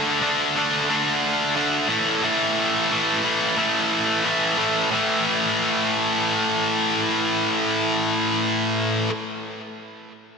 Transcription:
Already playing: D3 A3 D4
0.22 D3 A3 D4
0.56 D3 A3 D4
0.89 D3 A3 D4
1.56 D3 A3 D4
1.89 A2 E3 A3
2.23 A2 E3 A3
2.91 A2 E3 A3
3.24 A2 E3 A3
3.57 A2 E3 A3
4.24 A2 E3 A3
4.58 A2 E3 A3
4.91 A2 E3 A3

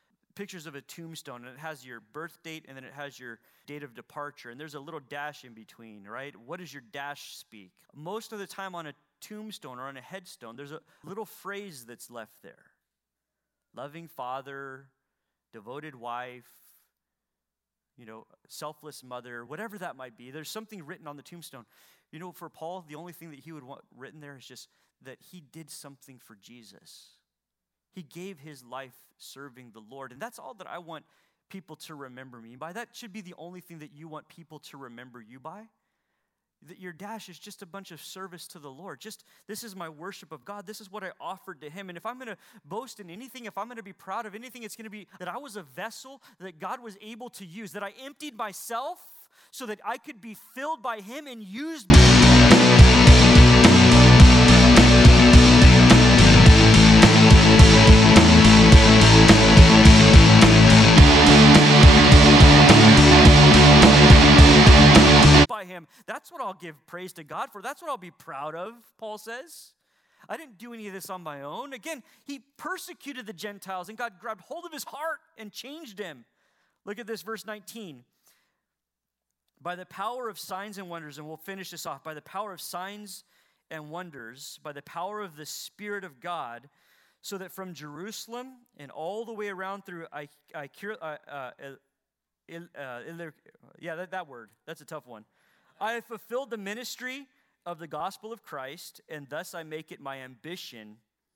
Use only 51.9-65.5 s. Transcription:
51.93 B1 B2 F#3 B3 A4 D5 B5, kick, crash
52.07 F#3 B3
52.21 B1 B2 F#3 B3, crash
52.50 B2 F#3, snare, crash
52.54 B3
52.79 B1 B2 F#3 B3, kick, crash
52.93 F#3 B3
53.07 B1, kick, crash
53.21 F#3 B3
53.35 B1 B2 F#3 B3, kick, crash
53.49 F#3 B3
53.63 F#2 B2 F#3 B3, snare, crash
53.91 B1 B2 F#3 B3, crash
54.06 F#3 B3
54.19 B1 B2 F#3 B3 A5, kick, crash
54.34 F#3 B3
54.48 B1 B2 F#3 B3, crash
54.75 B1 B2 F#3 B3, snare, crash
55.05 B1 B2 F#3 B3, kick, crash
55.18 F#3 B3
55.33 B1, kick, crash
55.47 F#3 B3
55.60 B1 B2 F#3 B3, kick, crash
55.77 F#3 B3
55.89 B1 B2 F#3 B3, snare, crash
56.18 G#1 B2 F#3 B3, crash
56.33 F#3 B3
56.46 A1 A2 E3 A3 C#5 B5, kick, crash
56.61 E3 A3
56.73 A1 A2 E3 A3, crash
57.02 A2 E3 A3, snare, crash
57.30 A1 A2 E3 A3, kick, crash
57.44 E3 A3
57.59 A1, kick, crash
57.72 E3 A3
57.86 A1 A2 E3 A3, kick, crash
58.01 E3 A3
58.15 E2 A2 E3 A3, snare, crash
58.44 A1 A2 E3 A3, crash
58.58 E3 A3
58.72 A1 A2 E3 A3, kick, crash
58.86 E3 A3
59.01 A1 A2 E3 A3, crash
59.27 A1 A2 E3 A3, snare, crash
59.56 A1 A2 E3 A3, kick, crash
59.69 E3 A3
59.85 A1, kick, crash
59.97 E3 A3
60.12 A1 A2 E3 A3, kick, crash
60.25 E3 A3
60.40 A1 A2 E3 A3, snare, crash
60.68 A1 A2 E3 A3, crash
60.83 E3 A3
60.97 D2 D3 A3 D4 F#4 D5 B5, kick, crash
61.12 A3 D4
61.26 D2 D3 A3 D4 F#4, crash
61.54 D3 A3 D4, snare, crash
61.58 F#4
61.69 A3 D4 F#4
61.82 D2 D3 A3 D4, kick, crash
61.86 F#4
61.96 A3 D4 F#4
62.12 D2, kick, crash
62.24 A3 D4 F#4
62.39 D2 D3 A3 D4 F#4, kick, crash
62.54 A3 D4
62.68 A2 D3 A3 D4 F#4, snare, crash
62.83 A3 D4 F#4
62.97 D2 D3 A3 D4, muted overdriven electric guitar stroke, crash
63.11 A3 D4 F#4
63.24 D2 D3 A3 D4, kick, crash
63.29 F#4
63.38 A3 D4
63.52 D2 D3 A3 D4, crash
63.56 F#4
63.81 D2 D3 A3 D4, snare, crash
63.85 F#4
63.95 A3 D4 F#4
64.09 D2 D3 A3 D4 F#4, kick, crash
64.23 A3 D4 F#4
64.38 D2, kick, crash
64.50 D4 F#4
64.55 A3
64.67 D2 D3 A3 D4 F#4, kick, crash
64.80 A3 D4
64.94 D2 D3 A3 D4 F#4, snare, crash
65.06 A3 D4 F#4
65.22 D2 D3 A3 D4, muted overdriven electric guitar stroke, crash
65.34 D4 F#4
65.40 A3

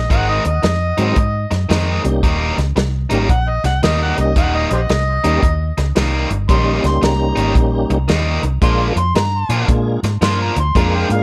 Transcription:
Already playing: D#5
0.10 G#1 D#3 G#3 C4 D#4 F#5, kick, closed hi-hat
0.29 D#5
0.45 D#2 D#5, muted overdriven electric guitar stroke, closed hi-hat
0.63 F2, muted overdriven electric guitar stroke, snare, closed hi-hat
0.97 G#2 D#3 F#3 G#3 C4 D#4 F#4, closed hi-hat
1.16 G#2, muted overdriven electric guitar stroke, kick, closed hi-hat
1.51 F#2, muted overdriven electric guitar stroke, snare, closed hi-hat
1.69 F2 D#3 G#3 C4 D#4, snare, closed hi-hat
2.04 C2 G3 A#3 C#4 D#4 G4, muted overdriven electric guitar stroke, closed hi-hat
2.23 D#1 D#3 G3 A#3 D#4, kick, closed hi-hat
2.58 C#2, muted overdriven electric guitar stroke, snare, closed hi-hat
2.76 C2, muted overdriven electric guitar stroke, snare, closed hi-hat
3.10 G#1 D#3 G3 A#3 C#4 D#4 G4, closed hi-hat
3.29 A#1 F#5, muted overdriven electric guitar stroke, kick, closed hi-hat
3.49 D#5
3.64 C2 F#5, muted overdriven electric guitar stroke, snare, closed hi-hat
3.83 D#2 D#3 G3 A#3 D#4 D#5, snare, closed hi-hat
4.02 F#5
4.17 C2 G3 A#3 C#4 D#4 G4 D#5, muted overdriven electric guitar stroke, closed hi-hat
4.36 D#1 D#3 G3 A#3 D#4 F#5, kick, closed hi-hat
4.55 D#5
4.70 A#1 G4 C5 D#5, muted overdriven electric guitar stroke, closed hi-hat
4.89 C2, muted overdriven electric guitar stroke, snare, closed hi-hat
5.24 D#2 D#3 G3 A#3 C#4 D#4 G4, closed hi-hat
5.42 D#2, muted overdriven electric guitar stroke, kick, closed hi-hat
5.77 C#2, muted overdriven electric guitar stroke, snare, closed hi-hat
5.96 C2 D#3 G3 A#3 D#4, snare, closed hi-hat
6.30 G1, muted overdriven electric guitar stroke, closed hi-hat
6.49 A#1 D#3 G3 A#3 C#4 D#4 G4 C6, kick, closed hi-hat
6.84 C#2 C6, muted overdriven electric guitar stroke, snare, closed hi-hat
7.02 C2 A#5, muted overdriven electric guitar stroke, snare, closed hi-hat
7.36 G#1 D#3 G3 A#3 D#4, closed hi-hat
7.55 A#1, muted overdriven electric guitar stroke, kick, closed hi-hat
7.90 C2, muted overdriven electric guitar stroke, closed hi-hat
8.08 D#2 D#3 G3 A#3 D#4, snare, closed hi-hat
8.43 C2, muted overdriven electric guitar stroke, closed hi-hat
8.61 A#1 F3 G#3 A#3 D4 F4 G#4 C6, kick, closed hi-hat
8.96 F2 C6, muted overdriven electric guitar stroke, closed hi-hat
9.15 G2 A#5, muted overdriven electric guitar stroke, snare, closed hi-hat
9.49 A#2 F3 A#3 D4 F4, closed hi-hat
9.68 A#2 G#3 A#3 D4 F4 G#4, muted overdriven electric guitar stroke, kick, closed hi-hat
10.03 G#2, muted overdriven electric guitar stroke, snare, closed hi-hat
10.21 G2 F3 A#3 D4 F4 C6, snare, closed hi-hat
10.42 A#5
10.56 D2 C6, muted overdriven electric guitar stroke, closed hi-hat
10.75 F2 F3 G#3 A#3 D4 F4 G#4 A#5, kick, closed hi-hat
10.95 G5
11.10 G#2 F5, muted overdriven electric guitar stroke, closed hi-hat

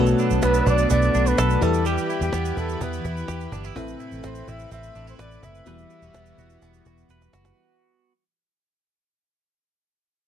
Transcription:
Already playing: B1 B2 F#3 A3 B3 D4 F#4 A4 B4
0.06 shaker
0.18 D4, shaker
0.30 B1, shaker
0.42 B1 B3 B4, cajon slap, shaker
0.54 shaker
0.66 B1 D4 D5, cajon bass, shaker
0.78 shaker
0.90 B1 B3 D5, cajon bass, cajon slap, shaker
1.02 shaker
1.14 B1 D4, shaker
1.26 B4, shaker
1.38 B1 A4, cajon slap, shaker
1.50 shaker
1.61 E2 E3 G3 E4 G4 A4 B4, cajon bass, shaker
1.74 shaker
1.85 G3 G4, shaker
1.98 shaker
2.10 E4, shaker
2.21 E2 G4, shaker
2.33 E2 B3, cajon slap, shaker
2.45 shaker
2.57 E2 E4 A4, cajon bass, shaker
2.69 shaker
2.81 E2 B3 B4, cajon bass, cajon slap, shaker
2.93 shaker
3.04 E2 E4, cajon bass, shaker
3.17 shaker
3.28 E2 G4, cajon slap, shaker
3.41 shaker
3.52 G1 D4, cajon bass, shaker
3.64 E4, shaker
3.76 A1 A2 C3 A3 C4 E4 A4 B4 E5, cajon bass, shaker
3.88 shaker
4.00 E4, shaker
4.12 A1, shaker
4.23 A1 C4 C5, cajon slap, shaker
4.35 shaker
4.47 A1 E4 E5, cajon bass, shaker
4.59 shaker
4.72 A1 C4 E5, cajon bass, cajon slap, shaker
4.83 shaker
4.95 A1 D4, shaker
5.07 E4 C5, shaker
5.19 A1 B4 D5, cajon slap, shaker
5.31 shaker
5.43 F#1 E4 E5, cajon bass, shaker
5.55 shaker
5.66 E1 E3 G3 B3 E4 F#4 B4 E5, shaker
5.78 shaker
5.90 E4, shaker
6.02 E1 F#4, shaker
6.14 E1 B3, cajon slap, shaker
6.26 shaker
6.38 E1 F#4, cajon bass, shaker
6.50 shaker
6.62 E1 B3, cajon bass, cajon slap, shaker
6.74 shaker
6.85 E1 F#4, cajon bass, shaker
6.98 shaker
7.09 E1 B4, cajon slap, shaker
7.22 cajon slap, shaker
7.33 F#1 F#4, cajon slap, shaker
7.45 cajon slap, shaker

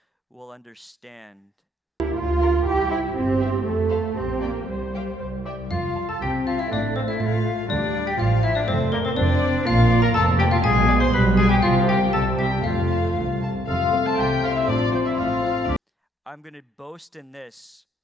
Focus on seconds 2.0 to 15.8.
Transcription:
Already playing: E4 G4
2.16 D2 F4
2.41 A#4 F5
2.65 C2 E4 G4
2.90 E4 G4 C5 E5
3.15 G1 C4 G4
3.40 G4 C5 E5
3.65 F2 A3 A4
3.90 A4 C5 F5
4.16 A#1 C4 G4
4.41 A#3 G4 D5 G5
4.68 C2 G3 C5
4.94 G4 F5 G5
5.20 C2 C5
5.45 G4 D5 E5 G5
5.71 F1 F2 F4 F5
5.97 A5
6.09 A4 A5
6.21 C2 C4 G4 G5
6.47 F4 F5 A5
6.59 E4 E5
6.71 A1 A2 A3 D4 D5
6.96 C4 C5 F5
7.08 E4 E5
7.20 A1 A2 F4 F5
7.26 E4
7.33 F4
7.46 F5
7.68 D2 G3 D4 D5
7.95 F5
8.06 G4 G5
8.18 A1 A2 F3 F4 F5
8.43 E4 E5 F5
8.55 D4 D5
8.68 F1 F2 A3 C4 C5
8.92 A#3 A#4 D5
9.05 C4 C5
9.16 F1 F2 C4 D4 D5
9.43 D5
9.66 A#1 A#2 A#3 F4 F5
9.92 D5
10.02 A#4 A#5
10.14 F1 F2 A4 A5
10.39 G4 D5 G5
10.51 F4 F5
10.63 B1 B2 G#3 G#4 G#5
10.88 D5
11.00 C5 C6
11.14 B1 B2 G3 B4 B5
11.37 G#4 D5 G#5
11.49 G4 G5
11.62 C2 C3 F3 F4 F5
11.88 G4 F5 G5
12.13 C2 C3 G3 A4 A5
12.38 G4 E5 G5
12.64 F1 F2 A3 F4 F5
12.91 A5
13.17 C2 D2
13.41 C2 A5
13.67 F1 F2 A3 C4 F4 A4 F5 C6
13.93 A3 C4
14.06 A4 A5
14.18 C2 G4 G5
14.43 A3 C4 F4 F5
14.56 E4 E5
14.67 A1 A2 F3 D4 F4 D5
14.92 F3 C4 C5
15.05 E4 E5
15.18 A1 A2 F4 A4 F5
15.44 F3 C4
15.68 D2 D4 G4 D5 D6

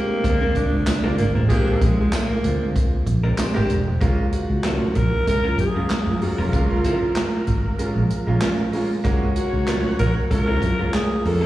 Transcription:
Already playing: G#3 A#3 C4 D4 G4
0.24 D2 G#3 C4 D4 A#4, kick, closed hi-hat
0.40 G#3 C4 D4 A#4
0.55 D4 F4, kick, closed hi-hat
0.71 C#2 D4 F4
0.86 D4 F4, snare, clap, closed hi-hat, tambourine
1.03 D2 G#3 C4 D4 F4 A#4
1.18 G#1 A#3, closed hi-hat
1.34 A1 G#3 C4 D4 G4 A#4
1.49 G#3 A#3 C4 D4 F4 G4 G#4, kick, closed hi-hat
1.81 A#1 G#3, kick, closed hi-hat
1.97 G#3 D4 F4
2.12 A#3 D4 F4, snare, clap, closed hi-hat, tambourine
2.30 muted fingered electric bass stroke
2.43 D2 G#3 C4 D4 F4, closed hi-hat
2.76 kick, closed hi-hat
3.06 A#1 D4 F4, kick, closed hi-hat
3.23 G#3 C4 D4 F4 A#4
3.38 G#3 C4 D4 G4 C5, snare, clap, closed hi-hat, tambourine
3.54 G#1 G#3 C4 D4 G4 A#4
3.70 E1, closed hi-hat
3.86 F1 D4 F4
4.01 F#1 G#3 A#3 C#4 F4, kick, closed hi-hat
4.32 F#4, closed hi-hat
4.49 C#2 C#4 F4
4.64 F#3 C#4 F4 A#4, snare, clap, closed hi-hat
4.81 muted fingered electric bass stroke
4.95 A#1 A#4, kick, closed hi-hat
5.12 C#4 D#4
5.26 C#2 F#3 G#3 A#3 C#4 G#4 A#4, kick, closed hi-hat
5.44 F#3 C#4 F4 A#4
5.58 F#2 G#4, kick, closed hi-hat
5.74 F#3 G#3 A#3 C#4 F4 A#4
5.90 snare, clap, closed hi-hat
6.07 F#2
6.21 G#3 A#3 C#4 F4 F#4, open hi-hat
6.38 F1 F#3 C#4 F4 A#4
6.52 F#1 G#3 A#3 C#4 F4, kick, closed hi-hat
6.84 F#3 C#4 F4 A#4, closed hi-hat
7.01 C#4 F4, muted fingered electric bass stroke
7.16 snare, clap, closed hi-hat
7.47 G#1, kick, closed hi-hat
7.64 C#4 F4
7.78 G#3 A#3 C#4 F4, closed hi-hat
7.95 A#1
8.10 closed hi-hat
8.26 A#1 G#3 A#3 C#4 F4
8.41 F#3 C#4 F4 A#4, snare, clap, closed hi-hat
8.73 G#3 A#3 C#4 F4, open hi-hat
9.04 F#1 G#3 A#3 C#4 F#4 A#4 C#5, kick, closed hi-hat
9.36 F#4, closed hi-hat
9.52 C#2 C#4 F4
9.67 F#3 C#4 F4 A#4, snare, clap, closed hi-hat
9.84 muted fingered electric bass stroke
9.99 A#1 A#4, kick, closed hi-hat
10.16 C#4 F4
10.30 C#2 G#3 A#3 C#4 F4 A#4, kick, closed hi-hat
10.47 F#3 C#4 F4 A#4
10.62 F#2, kick, closed hi-hat
10.78 F#3 G#3 A#3 C#4 F4 A#4
10.94 G#4, snare, clap, closed hi-hat
11.25 F2 G#3 A#3 C#4 F4 A4, open hi-hat
11.41 C#4 F4 A#4

